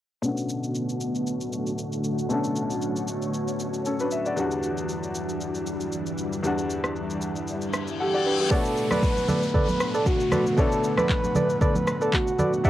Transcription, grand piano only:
0.22 B2 A3 C#4 D4
0.26 F#4
2.29 B2 A3 C#4 D4
2.33 A4
3.86 C#4 A4
4.00 D4 B4
4.12 E5
4.26 F#4 D5
4.36 E2 G3 B3 D4
4.40 F#4
6.43 E2 G3 B3 D4
6.47 F#4
8.00 A4 F#5
8.14 F#4 D5
8.26 D4 B4
8.40 B3 G4
8.50 B2 A3 D4 C#5
8.54 F#4
10.57 B2 A3 D4 C#5
10.61 A4
12.63 E2 G3 B3 D4

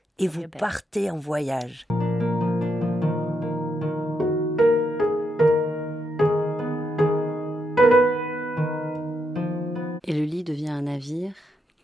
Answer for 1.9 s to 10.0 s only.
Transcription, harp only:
Already playing: A#2 F3 A#3
2.00 D4
2.20 A#3
2.41 F3
2.61 D4
2.81 F3
3.02 D#3
3.42 A#3
3.81 D#3
4.61 A#3
5.40 D#3
6.20 D#3
6.59 B3
6.99 D#3
7.78 B3
8.57 D#3
9.35 F3
9.75 B3

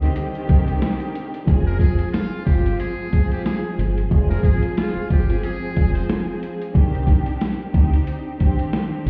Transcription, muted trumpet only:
1.67 A#4
1.80 G#4
2.12 F4
2.45 G4
2.80 G#4
3.32 G4
3.45 G#4
4.29 A#4
4.44 G#4
4.78 F4
5.13 G4
5.45 G#4
5.94 C5

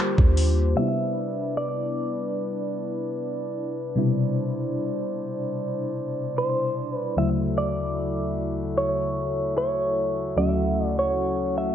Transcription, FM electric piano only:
Already playing: G3 A#3 D4 F4 G4
0.76 C3 G3 B3 D4 E4
3.96 B2 C3 G3 D4 E4
7.16 D2 C#3 F#3 A3 E4
10.36 D2 F#3 A3 C#4 F#4

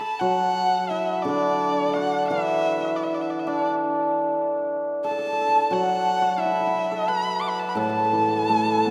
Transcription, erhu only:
0.00 A5
0.20 F#5
0.89 E5
1.22 D5
1.94 F#5
2.28 E5
2.96 D5
3.03 E5
3.15 D5
3.21 E5
3.30 D5
3.39 E5
3.48 D5
5.05 A5
5.73 F#5
6.39 E5
7.08 B5
7.41 D6
7.49 B5
7.59 A5
7.69 B5
7.78 A5

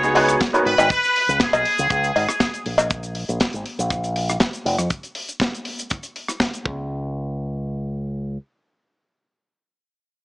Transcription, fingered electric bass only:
Already playing: C#2
0.66 G#1
0.79 G#1
1.29 C#2
1.54 B1
1.79 C#2
1.90 C#2
2.16 G#1
2.66 A#1
3.29 A#1
3.54 G#1
3.79 A#1
4.66 F1
4.78 F2
6.65 C#2

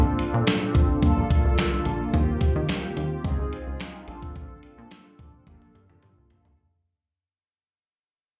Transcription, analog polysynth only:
Already playing: C4 D4 F4 A4
1.01 A#3 D4 F4 A4
2.13 A#3 C4 F4 G4
3.24 C4 D#4 F4 G#4
4.07 C4 D4 F4 A4
5.46 A#3 D4 F4 G4
5.54 A4

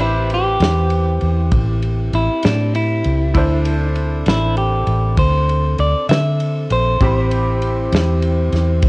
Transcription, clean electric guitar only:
0.01 E4
0.34 G4
2.15 E4
2.45 D4
2.76 E4
4.29 E4
4.58 G4
5.19 C5
5.80 D5
6.09 E5
6.72 C5

